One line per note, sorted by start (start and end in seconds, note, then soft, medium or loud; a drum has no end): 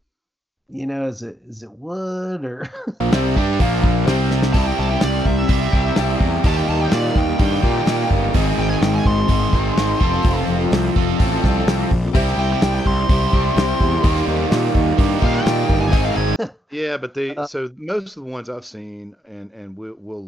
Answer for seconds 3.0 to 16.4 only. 3.00 3.12 A#2 loud
3.00 3.12 A#2 medium
3.00 3.12 F3 loud
3.00 3.13 F3 loud
3.00 3.13 A#3 loud
3.10 3.34 C2 medium
3.10 3.36 C3 loud
3.10 3.36 C3 medium
3.10 3.35 G3 loud
3.10 3.36 G3 loud
3.10 3.36 C4 loud
3.10 3.37 C4 medium
3.10 3.31 G4 loud
3.10 3.31 C5 loud
3.10 3.32 E5 loud
3.10 snare loud
3.10 open hi-hat medium
3.33 3.59 G2 medium
3.33 3.59 G3 medium
3.33 3.60 G3 medium
3.33 3.59 D4 medium
3.33 3.54 G4 medium
3.33 3.60 G4 loud
3.33 3.54 C5 medium
3.33 3.55 E5 medium
3.33 kick medium
3.38 3.60 D4 loud
3.38 3.60 G4 loud
3.57 4.05 A#1 medium
3.57 4.07 A#2 medium
3.57 4.06 A#2 loud
3.57 4.07 F3 loud
3.57 4.07 F3 medium
3.57 3.78 F4 medium
3.57 3.78 A#4 medium
3.57 3.78 F5 medium
3.57 kick loud
3.57 open hi-hat medium
3.61 4.07 A#3 medium
3.61 4.07 A#3 loud
3.80 4.01 F4 medium
3.80 4.01 A#4 medium
3.80 4.02 F5 medium
3.80 kick medium
4.04 4.52 C2 medium
4.04 4.52 C3 medium
4.04 4.53 C3 medium
4.04 4.53 G3 medium
4.04 4.53 C4 medium
4.04 4.25 G4 loud
4.04 4.25 C5 loud
4.04 4.26 E5 loud
4.04 snare loud
4.04 open hi-hat medium
4.09 4.54 G3 medium
4.09 4.55 C4 loud
4.27 4.48 G4 medium
4.27 4.49 C5 medium
4.27 4.49 E5 medium
4.27 snare medium
4.43 snare medium
4.53 4.71 C2 medium
4.53 4.78 C3 medium
4.53 5.47 C3 medium
4.53 4.77 G3 medium
4.53 5.49 G3 medium
4.53 4.78 C4 medium
4.53 5.49 C4 medium
4.53 4.79 E4 medium
4.53 4.79 G4 medium
4.53 4.67 A5 medium
4.53 kick loud
4.53 open hi-hat medium
4.57 5.50 E4 medium
4.57 5.52 G4 medium
4.67 4.79 G5 medium
4.78 4.95 C2 medium
4.78 4.90 G3 medium
4.78 4.91 C4 medium
4.78 4.91 E4 medium
4.78 4.89 G4 medium
4.78 4.90 A5 medium
4.90 5.02 C4 soft
4.90 5.03 E4 soft
4.90 5.02 G4 soft
4.90 5.02 G5 medium
5.01 5.20 C2 medium
5.01 5.26 C3 medium
5.01 5.25 G3 medium
5.01 5.26 C4 medium
5.01 5.27 E4 medium
5.01 5.27 G4 medium
5.01 5.26 D5 medium
5.01 snare loud
5.01 open hi-hat medium
5.25 5.43 C2 medium
5.25 5.38 G3 medium
5.25 5.39 C4 medium
5.25 5.39 E4 medium
5.25 5.38 G4 medium
5.25 6.19 E5 medium
5.25 kick medium
5.39 5.64 C4 soft
5.39 5.63 E4 soft
5.39 5.61 G4 medium
5.49 5.66 C2 medium
5.49 6.43 C3 medium
5.49 6.43 G3 medium
5.49 6.44 C4 medium
5.49 6.44 E4 medium
5.49 6.45 G4 medium
5.49 kick loud
5.49 open hi-hat medium
5.62 5.74 C4 soft
5.62 5.75 E4 soft
5.62 5.74 G4 soft
5.72 5.90 C2 medium
5.72 5.95 C3 medium
5.72 5.97 G3 medium
5.72 5.97 C4 medium
5.72 5.95 E4 medium
5.72 5.95 G4 medium
5.72 kick medium
5.76 5.98 E4 medium
5.76 5.98 G4 medium
5.96 6.15 C2 medium
5.96 6.21 C3 medium
5.96 6.20 G3 medium
5.96 6.21 C4 medium
5.96 6.22 E4 medium
5.96 6.22 G4 medium
5.96 snare loud
5.96 open hi-hat medium
6.21 6.37 E2 medium
6.21 6.33 G3 medium
6.21 6.33 C4 medium
6.21 6.32 E4 medium
6.21 6.30 G4 medium
6.21 kick medium
6.31 6.45 C4 soft
6.31 6.45 E4 soft
6.31 6.44 G4 medium
6.44 6.61 D#2 loud
6.44 6.68 D#3 medium
6.44 7.38 D#3 medium
6.44 6.66 G3 medium
6.44 7.39 G3 medium
6.44 6.67 A#3 medium
6.44 7.39 A#3 medium
6.44 6.68 D#4 medium
6.44 7.40 D#4 medium
6.44 6.69 G4 medium
6.44 6.57 A5 loud
6.44 kick loud
6.44 open hi-hat medium
6.48 7.40 G4 loud
6.57 6.68 G5 medium
6.57 snare soft
6.68 6.85 D#2 medium
6.68 6.80 G3 medium
6.68 6.81 A#3 medium
6.68 6.79 D#4 medium
6.68 6.78 G4 medium
6.68 6.81 A5 medium
6.79 6.91 A#3 soft
6.79 6.92 D#4 soft
6.79 6.92 G4 medium
6.79 6.92 G5 medium
6.91 7.09 A#2 medium
6.91 7.16 D#3 medium
6.91 7.14 G3 medium
6.91 7.15 A#3 medium
6.91 7.16 D#4 medium
6.91 7.17 G4 medium
6.91 7.16 D5 medium
6.91 snare loud
6.91 open hi-hat medium
7.15 7.33 D#2 medium
7.15 7.28 G3 medium
7.15 7.28 A#3 medium
7.15 7.27 D#4 medium
7.15 7.25 G4 medium
7.15 8.09 G5 medium
7.15 kick medium
7.27 7.51 A#3 soft
7.27 7.50 D#4 soft
7.27 7.48 G4 medium
7.39 7.57 G2 medium
7.39 8.33 D#3 medium
7.39 8.33 G3 medium
7.39 8.34 A#3 medium
7.39 8.35 D#4 medium
7.39 8.35 G4 medium
7.39 kick loud
7.39 open hi-hat medium
7.53 7.61 A#3 soft
7.61 7.80 A#2 medium
7.61 7.85 G3 medium
7.61 7.85 A#3 medium
7.61 7.86 D#4 medium
7.61 7.87 G4 medium
7.61 kick medium
7.66 7.84 D#3 medium
7.85 8.03 A#2 medium
7.85 8.10 D#3 medium
7.85 8.08 G3 medium
7.85 8.09 A#3 medium
7.85 8.10 D#4 medium
7.85 8.11 G4 medium
7.85 snare loud
7.85 open hi-hat medium
8.09 8.28 G1 medium
8.09 8.22 G3 medium
8.09 8.23 A#3 medium
8.09 8.22 D#4 medium
8.09 8.20 G4 medium
8.09 kick medium
8.22 8.34 A#3 soft
8.22 8.34 D#4 medium
8.22 8.34 G4 medium
8.34 8.51 G#1 loud
8.34 9.52 G#2 medium
8.34 9.26 G#2 medium
8.34 9.28 D#3 medium
8.34 9.52 D#3 medium
8.34 8.56 G#3 medium
8.34 9.28 G#3 medium
8.34 8.57 C4 medium
8.34 9.30 C4 medium
8.34 8.59 D#4 medium
8.34 9.30 D#4 medium
8.34 8.59 G#4 loud
8.34 9.30 G#4 medium
8.34 kick loud
8.34 open hi-hat medium
8.57 8.75 G#1 medium
8.57 8.70 G#3 medium
8.57 8.70 C4 medium
8.57 8.70 D#4 medium
8.57 8.68 G#4 medium
8.57 8.69 G5 medium
8.69 8.82 C4 soft
8.69 8.82 D#4 soft
8.69 8.82 G#4 medium
8.69 8.81 G#5 medium
8.81 8.98 G#1 medium
8.81 9.04 G#3 medium
8.81 9.05 C4 medium
8.81 9.06 D#4 medium
8.81 9.07 G#4 medium
8.81 8.94 G5 medium
8.81 snare loud
8.81 open hi-hat medium
8.95 9.06 G#5 medium
9.05 9.22 G#1 medium
9.05 9.18 G#3 medium
9.05 9.18 C4 medium
9.05 9.19 D#4 medium
9.05 9.17 G#4 medium
9.05 10.45 C6 loud
9.05 kick medium
9.19 9.43 C4 soft
9.19 9.42 D#4 soft
9.19 9.40 G#4 medium
9.28 9.46 G#1 medium
9.28 9.98 G#2 medium
9.28 9.99 D#3 medium
9.28 9.99 G#3 medium
9.28 10.01 C4 medium
9.28 10.00 D#4 medium
9.28 kick loud
9.28 open hi-hat medium
9.32 10.01 G#4 medium
9.41 9.54 C4 soft
9.41 9.54 D#4 soft
9.41 9.53 G#4 medium
9.53 9.70 G#1 loud
9.53 9.75 G#2 medium
9.53 9.76 D#3 medium
9.53 9.76 G#3 medium
9.53 9.76 C4 medium
9.53 9.77 D#4 medium
9.53 9.78 G#4 medium
9.53 kick medium
9.76 9.93 G#1 medium
9.76 9.99 G#2 medium
9.76 10.00 D#3 medium
9.76 10.00 G#3 medium
9.76 10.00 C4 medium
9.76 10.01 D#4 medium
9.76 10.02 G#4 medium
9.76 snare loud
9.76 open hi-hat medium
10.00 10.17 F1 medium
10.00 10.94 F3 medium
10.00 10.12 F3 medium
10.00 10.99 C4 medium
10.00 10.13 C4 medium
10.00 10.95 F4 medium
10.00 10.13 F4 medium
10.00 10.12 A4 medium
10.00 10.95 A4 loud
10.00 kick medium
10.13 10.23 C4 medium
10.13 10.23 F4 medium
10.13 10.24 A4 medium
10.23 10.41 F1 loud
10.23 10.46 F3 medium
10.23 10.48 C4 medium
10.23 10.48 F4 medium
10.23 10.49 A4 medium
10.23 kick loud
10.23 open hi-hat medium
10.47 10.65 F1 medium
10.47 10.60 F3 medium
10.47 10.61 C4 medium
10.47 10.60 F4 medium
10.47 10.58 A4 medium
10.59 10.71 C4 medium
10.59 10.72 F4 medium
10.59 10.71 A4 medium
10.71 10.89 C2 medium
10.71 10.94 F3 medium
10.71 10.95 C4 medium
10.71 10.96 F4 loud
10.71 10.96 A4 medium
10.71 snare loud
10.71 open hi-hat medium
10.95 11.13 F1 medium
10.95 11.07 F3 medium
10.95 11.08 C4 medium
10.95 11.91 C4 medium
10.95 11.08 F4 medium
10.95 11.90 F4 medium
10.95 11.89 A4 medium
10.95 11.07 A4 medium
10.95 kick medium
11.00 11.91 F3 medium
11.08 11.33 C4 soft
11.08 11.32 F4 medium
11.08 11.30 A4 medium
11.20 11.37 A1 medium
11.20 11.42 F3 medium
11.20 11.42 C4 medium
11.20 11.42 F4 medium
11.20 11.41 A4 medium
11.20 kick loud
11.20 open hi-hat medium
11.31 11.44 C4 soft
11.31 11.44 F4 medium
11.31 11.43 A4 medium
11.42 11.60 C2 medium
11.42 11.66 F3 medium
11.42 11.68 C4 medium
11.42 11.68 F4 medium
11.42 11.89 A4 medium
11.42 kick medium
11.42 snare soft
11.47 11.68 A4 medium
11.66 11.83 C2 medium
11.66 11.90 F3 medium
11.66 11.91 C4 medium
11.66 11.92 F4 medium
11.66 11.92 A4 medium
11.66 snare loud
11.66 open hi-hat medium
11.91 12.08 A#1 medium
11.91 12.03 F3 medium
11.91 12.03 C4 medium
11.91 12.02 F4 medium
11.91 12.01 A4 medium
11.91 kick medium
12.02 12.14 C4 medium
12.02 12.15 F4 medium
12.02 12.14 A4 medium
12.13 12.32 C2 loud
12.13 12.38 C3 medium
12.13 13.08 C3 medium
12.13 12.37 G3 medium
12.13 13.11 G3 medium
12.13 12.39 C4 loud
12.13 12.39 E4 medium
12.13 12.33 G4 loud
12.13 12.39 G4 loud
12.13 12.33 C5 loud
12.13 12.34 E5 loud
12.13 kick loud
12.13 open hi-hat medium
12.17 13.09 C4 medium
12.17 13.09 E4 medium
12.17 13.13 G4 loud
12.27 snare soft
12.36 12.54 C2 medium
12.36 12.50 G3 medium
12.36 12.51 C4 medium
12.36 12.51 E4 medium
12.36 12.56 G4 medium
12.36 12.57 E5 medium
12.36 12.50 G5 medium
12.42 12.49 G4 medium
12.50 12.62 C4 soft
12.50 12.61 E4 soft
12.50 12.62 G4 soft
12.50 12.61 G5 medium
12.61 12.79 C2 medium
12.61 12.85 C3 medium
12.61 12.83 G3 medium
12.61 12.84 C4 medium
12.61 12.85 E4 medium
12.61 12.80 G4 medium
12.61 12.85 G4 medium
12.61 12.81 C5 medium
12.61 12.73 G5 medium
12.61 12.81 G5 medium
12.61 snare loud
12.61 open hi-hat medium
12.75 12.86 G5 medium
12.84 13.03 C2 medium
12.84 12.97 G3 medium
12.84 12.97 C4 medium
12.84 12.97 E4 medium
12.84 13.03 G4 medium
12.84 12.96 G4 medium
12.84 13.04 C5 medium
12.84 13.04 E5 medium
12.84 14.24 C6 loud
12.84 kick medium
12.97 13.22 C4 medium
12.97 13.21 E4 medium
12.97 13.19 G4 medium
13.08 13.26 C2 medium
13.08 14.03 C3 medium
13.08 14.03 G3 medium
13.08 13.27 G4 medium
13.08 13.28 C5 medium
13.08 13.28 E5 medium
13.08 kick loud
13.08 open hi-hat medium
13.12 14.04 C4 medium
13.12 14.04 E4 medium
13.12 14.05 G4 medium
13.20 13.32 C4 soft
13.20 13.33 E4 soft
13.20 13.32 G4 soft
13.30 13.50 C2 medium
13.30 13.56 G3 medium
13.30 13.56 C4 medium
13.30 13.50 G4 medium
13.30 13.51 C5 medium
13.30 13.51 G5 medium
13.30 kick medium
13.34 13.55 C3 medium
13.34 13.56 E4 medium
13.34 13.56 G4 medium
13.55 13.72 C2 medium
13.55 13.80 C3 medium
13.55 13.79 G3 medium
13.55 13.81 C4 medium
13.55 13.81 E4 loud
13.55 13.75 G4 loud
13.55 13.81 G4 medium
13.55 13.75 C5 loud
13.55 13.75 E5 loud
13.55 snare loud
13.55 open hi-hat medium
13.78 13.97 E2 medium
13.78 13.92 G3 medium
13.78 13.93 C4 medium
13.78 13.98 G4 medium
13.78 13.99 C5 medium
13.78 13.99 E5 loud
13.78 kick medium
13.83 13.92 E4 medium
13.83 13.91 G4 medium
13.92 14.04 C4 medium
13.92 14.05 E4 medium
13.92 14.04 G4 medium
14.01 14.21 D#2 loud
14.01 14.27 D#3 medium
14.01 14.96 D#3 medium
14.01 14.25 G3 medium
14.01 14.26 A#3 loud
14.01 14.21 G4 loud
14.01 14.22 A#4 loud
14.01 14.22 D#5 loud
14.01 kick loud
14.01 open hi-hat medium
14.05 14.97 G3 medium
14.05 14.98 A#3 loud
14.05 14.27 D#4 loud
14.05 14.98 D#4 medium
14.05 14.28 G4 medium
14.05 14.99 G4 medium
14.16 snare soft
14.26 14.44 D#2 medium
14.26 14.39 G3 medium
14.26 14.39 A#3 medium
14.26 14.38 D#4 medium
14.26 14.45 G4 medium
14.26 14.36 G4 medium
14.26 14.46 A#4 medium
14.26 14.46 C5 medium
14.37 14.51 A#3 medium
14.37 14.51 D#4 medium
14.37 14.50 G4 medium
14.48 14.68 A#2 medium
14.48 14.75 D#3 medium
14.48 14.69 G4 medium
14.48 14.69 A#4 medium
14.48 14.70 D#5 medium
14.48 snare loud
14.48 open hi-hat medium
14.52 14.73 G3 loud
14.52 14.74 A#3 medium
14.52 14.74 D#4 medium
14.52 14.76 G4 loud
14.73 14.92 D#2 medium
14.73 14.86 G3 medium
14.73 14.87 A#3 medium
14.73 14.86 D#4 medium
14.73 14.93 G4 medium
14.73 14.93 A#4 medium
14.73 14.94 D#5 medium
14.73 kick medium
14.77 14.85 G4 medium
14.86 15.11 A#3 medium
14.86 15.11 D#4 medium
14.86 15.09 G4 medium
14.97 15.15 G2 medium
14.97 15.91 D#3 medium
14.97 15.92 G3 medium
14.97 15.92 A#3 medium
14.97 15.92 D#4 medium
14.97 15.17 G4 medium
14.97 15.92 G4 loud
14.97 15.17 A#4 medium
14.97 15.17 D#5 medium
14.97 kick loud
14.97 open hi-hat medium
15.10 15.22 A#3 soft
15.10 15.23 D#4 soft
15.10 15.22 G4 soft
15.20 15.39 A#2 loud
15.20 15.45 G3 medium
15.20 15.45 A#3 medium
15.20 15.40 G4 medium
15.20 15.44 G4 medium
15.20 15.40 A#4 medium
15.20 15.41 D#5 loud
15.20 15.34 F5 medium
15.20 kick loud
15.24 15.43 D#3 medium
15.24 15.46 D#4 medium
15.24 15.46 G4 medium
15.35 15.80 G5 medium
15.43 15.62 A#2 medium
15.43 15.69 D#3 medium
15.43 15.67 G3 medium
15.43 15.68 A#3 medium
15.43 15.63 G4 loud
15.43 15.63 A#4 medium
15.43 15.64 D#5 loud
15.43 snare loud
15.43 open hi-hat medium
15.47 15.69 D#4 medium
15.47 15.70 G4 medium
15.67 15.93 G1 medium
15.67 15.81 G3 medium
15.67 15.81 A#3 medium
15.67 15.81 D#4 medium
15.67 15.87 G4 medium
15.67 15.88 A#4 medium
15.67 15.88 D#5 medium
15.67 kick medium
15.72 15.79 G4 medium
15.81 15.93 A#3 soft
15.81 15.92 D#4 soft
15.81 15.93 G4 medium
15.81 16.04 G#5 medium
15.90 16.10 G#1 loud
15.90 16.16 G#2 medium
15.90 16.36 G#2 medium
15.90 16.16 D#3 medium
15.90 16.36 D#3 loud
15.90 16.14 G#3 medium
15.90 16.36 G#3 medium
15.90 16.16 C4 medium
15.90 16.16 D#4 loud
15.90 16.11 G#4 loud
15.90 16.17 G#4 medium
15.90 16.11 C5 medium
15.90 16.12 D#5 loud
15.90 kick loud
15.90 open hi-hat medium
15.95 16.36 C4 medium
15.95 16.36 D#4 medium
15.95 16.36 G#4 loud
16.05 16.16 F5 medium
16.14 16.33 G#1 medium
16.14 16.28 G#3 medium
16.14 16.28 C4 medium
16.14 16.27 D#4 medium
16.14 16.34 G#4 medium
16.14 16.35 C5 medium
16.14 16.35 D#5 medium
16.14 16.36 G#5 medium
16.19 16.26 G#4 medium
16.27 16.36 G#3 soft
16.27 16.36 C4 medium
16.27 16.36 D#4 medium
16.27 16.36 G#4 medium